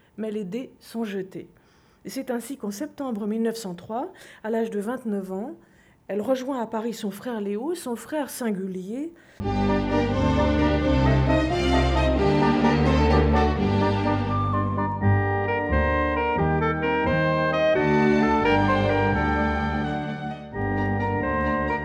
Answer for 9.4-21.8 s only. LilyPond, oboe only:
\new Staff \with { instrumentName = "Oboe" } { \time 6/8 \key g \minor \tempo 4. = 87 r8 d''8 d''8 r8 d''8 d''8 | r8 ees''8 ees''8 r8 ees''8 ees''8 | r8 d''8 d''8 r8 d''8 d''8 | r8 d''8 d''8 r8 d''8 d''8 |
bes''2. | g''2. | a''4. g''4.~ | g''4. fis''4 r8 |
bes''2. | }